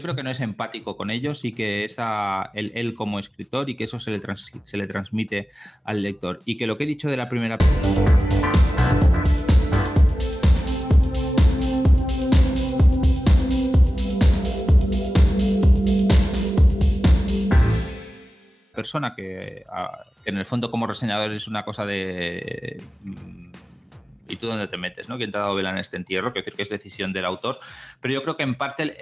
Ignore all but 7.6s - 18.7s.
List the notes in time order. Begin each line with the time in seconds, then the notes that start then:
Already playing: D4 A4 B4 F6
7.60 F1, shaker
7.73 closed hi-hat, tambourine, shaker
7.83 G2, open hi-hat, tambourine, shaker
7.96 G1, closed hi-hat, tambourine, shaker
8.06 D3 F3 A3 B3 E4 E5, kick, closed hi-hat, tambourine, shaker
8.19 closed hi-hat, tambourine, shaker
8.31 G1, open hi-hat, tambourine, shaker
8.43 D3 F3 A3 B3 G4, closed hi-hat, tambourine, shaker
8.54 kick, snare, closed hi-hat, shaker
8.67 closed hi-hat, shaker
8.77 B1 D3 F3 A3 B3 E4, open hi-hat, tambourine, shaker
8.91 G1, closed hi-hat, tambourine, shaker
9.02 F2, kick, closed hi-hat, tambourine, shaker
9.14 D3 F3 A3 B3 E4, closed hi-hat, shaker
9.25 kick, open hi-hat, shaker
9.38 closed hi-hat, tambourine, shaker
9.49 kick, snare, closed hi-hat, shaker
9.62 closed hi-hat, shaker
9.72 G2 D3 F3 A3 B3 E4, open hi-hat, shaker
9.85 closed hi-hat, tambourine, shaker
9.96 C4 G5, kick, closed hi-hat, shaker
10.09 closed hi-hat, shaker
10.20 open hi-hat, tambourine, shaker
10.33 closed hi-hat, tambourine, shaker
10.43 kick, snare, closed hi-hat, shaker
10.56 snare, closed hi-hat, shaker
10.67 open hi-hat, tambourine, shaker
10.80 closed hi-hat, shaker
10.90 kick, closed hi-hat, tambourine, shaker
11.03 closed hi-hat, shaker
11.14 open hi-hat, tambourine, shaker
11.27 closed hi-hat, tambourine, shaker
11.38 kick, snare, closed hi-hat, shaker
11.51 closed hi-hat, shaker
11.62 open hi-hat, shaker
11.74 closed hi-hat, shaker
11.85 B4, kick, closed hi-hat, shaker
11.98 closed hi-hat, shaker
12.09 open hi-hat, tambourine, shaker
12.22 closed hi-hat, tambourine, shaker
12.32 kick, snare, closed hi-hat, shaker
12.45 closed hi-hat, shaker
12.56 open hi-hat, tambourine, shaker
12.69 closed hi-hat, shaker
12.80 kick, closed hi-hat, shaker
12.93 closed hi-hat, shaker
13.03 kick, open hi-hat, shaker
13.16 closed hi-hat, shaker
13.27 kick, snare, closed hi-hat, shaker
13.40 closed hi-hat, shaker
13.51 open hi-hat, shaker
13.63 closed hi-hat, shaker
13.74 G3 A4 E5 F5, kick, closed hi-hat, shaker
13.87 closed hi-hat, shaker
13.98 open hi-hat, shaker
14.10 closed hi-hat, shaker
14.21 kick, snare, closed hi-hat, shaker
14.33 snare, closed hi-hat, shaker
14.45 open hi-hat, shaker
14.58 closed hi-hat, shaker
14.69 kick, closed hi-hat, shaker
14.81 closed hi-hat, shaker
14.92 open hi-hat, shaker
15.05 closed hi-hat, shaker
15.15 kick, snare, closed hi-hat, shaker
15.28 closed hi-hat, shaker
15.39 open hi-hat, shaker
15.52 closed hi-hat, shaker
15.63 kick, closed hi-hat, shaker
15.76 closed hi-hat, shaker
15.87 open hi-hat, shaker
15.99 closed hi-hat, shaker
16.10 kick, snare, closed hi-hat, shaker
16.23 closed hi-hat, shaker
16.34 snare, open hi-hat, shaker
16.47 closed hi-hat, shaker
16.58 kick, closed hi-hat, shaker
16.70 closed hi-hat, shaker
16.81 kick, open hi-hat, shaker
16.94 closed hi-hat, shaker
17.04 kick, snare, closed hi-hat, shaker
17.17 closed hi-hat, shaker
17.28 open hi-hat, shaker
17.41 closed hi-hat, shaker
17.50 A1 C3 G3 A3 B3 C4 E4 A4 G5, kick, crash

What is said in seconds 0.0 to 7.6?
creo que no es empático con ellos y que es él, como escritor y que eso se le, se le transmite al lector. Y que lo que he dicho de la primera